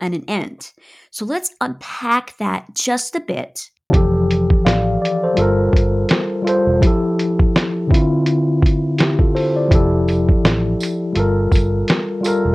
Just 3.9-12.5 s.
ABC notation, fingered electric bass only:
X:1
M:4/4
L:1/16
Q:"Swing 16ths" 1/4=83
K:F
V:1 name="Fingered electric bass" clef=bass
F,,,4 A,,,2 z2 G,,,2 G,,,2 z3 E,,, | z16 | F,,,4 A,,,2 z2 G,,,2 G,,,2 z3 E,,, |]